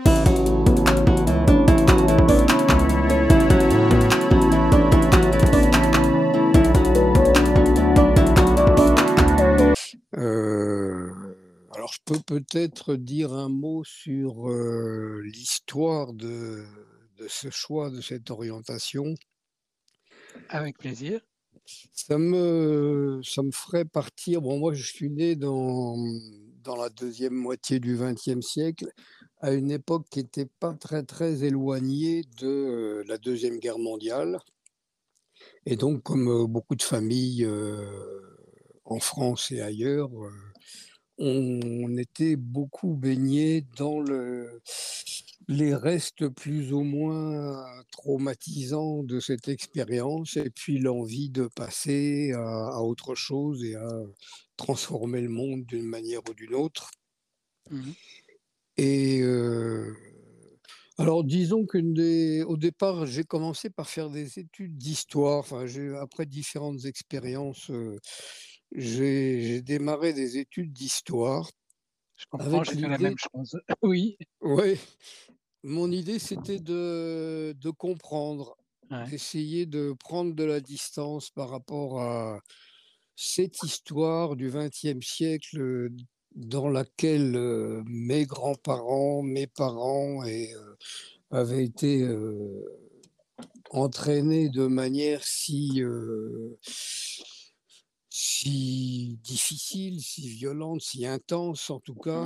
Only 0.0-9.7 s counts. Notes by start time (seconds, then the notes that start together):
0.06 A1 C#3 E3 E4 C#5 A5 B5, kick, closed hi-hat, crash
0.16 closed hi-hat
0.26 A1 E3 F#3 F#4, kick, closed hi-hat
0.36 closed hi-hat
0.46 A3, closed hi-hat
0.66 A1 B3, kick, closed hi-hat
0.77 closed hi-hat
0.87 C#4, clap, closed hi-hat
0.97 closed hi-hat
1.07 A1 C#3 F#3 F#4, kick
1.17 closed hi-hat
1.27 C#2 E3 E4, closed hi-hat
1.47 A1 A3 D4 D5, kick, closed hi-hat
1.68 A1 C#3 E3 E4, kick, closed hi-hat
1.78 closed hi-hat
1.88 A1 E3 F#3 F#4, kick, clap, closed hi-hat
1.98 closed hi-hat
2.08 E3 A3 E4, closed hi-hat
2.19 A1, kick
2.28 B3 D4 D5, kick, open hi-hat
2.39 closed hi-hat
2.48 E3 C#4 E4, clap, closed hi-hat
2.59 closed hi-hat
2.69 C#2 C#3, kick, clap
2.79 closed hi-hat
2.89 E3, closed hi-hat
3.09 A3 C#4 C#5, closed hi-hat
3.30 A1 C#3 E3 E4, kick, closed hi-hat
3.40 closed hi-hat
3.50 A1 E3 F#3 F#4, kick, closed hi-hat
3.60 closed hi-hat
3.71 A2 A3, closed hi-hat
3.91 A2 B3, kick, closed hi-hat
4.01 closed hi-hat
4.11 C#4, clap, closed hi-hat
4.21 closed hi-hat
4.30 A1 C#3 F#3 F#4, kick
4.42 closed hi-hat
4.51 E3 E4, closed hi-hat
4.72 A1 A3 D4 D5, kick, closed hi-hat
4.92 A1 C#3 E3 E4, kick, closed hi-hat
5.02 closed hi-hat
5.12 A1 E3 F#3 F#4, kick, clap, closed hi-hat
5.23 closed hi-hat
5.32 E3 A3 E4, closed hi-hat
5.39 A1, kick, closed hi-hat
5.46 closed hi-hat
5.52 B3 D4 D5, kick, open hi-hat
5.63 closed hi-hat
5.73 E3 C#4 E4, clap, closed hi-hat
5.83 closed hi-hat
5.93 C#3, clap
6.04 closed hi-hat
6.14 E3
6.34 E3 A3 E4
6.54 B1 D3 E3 D4 E4 F#4, kick, closed hi-hat
6.64 closed hi-hat
6.74 B1 F#3 F#4, kick, closed hi-hat
6.85 closed hi-hat
6.95 A3 B4, closed hi-hat
7.15 B1 B3 C#5, kick, closed hi-hat
7.25 closed hi-hat
7.35 D4, clap, closed hi-hat
7.46 closed hi-hat
7.56 B1 D3 F#3 F#4, kick
7.66 closed hi-hat
7.76 D2 E3 F#3 E4, closed hi-hat
7.96 B1 A3 D4 D5, kick, closed hi-hat
8.16 B1 D3 E3 E4, kick, closed hi-hat
8.27 closed hi-hat
8.37 B1 F#3 F#4, kick, clap, closed hi-hat
8.47 closed hi-hat
8.57 E3 A3 E4 D5, closed hi-hat
8.67 B1, kick
8.77 B3 D4 D5 E5, kick, open hi-hat
8.87 closed hi-hat
8.97 E3 D4 E4, clap, closed hi-hat
9.08 closed hi-hat
9.18 D2 D3, kick, clap
9.28 closed hi-hat
9.38 F#3 C#5, closed hi-hat
9.58 A3 D4 B4 D5, closed hi-hat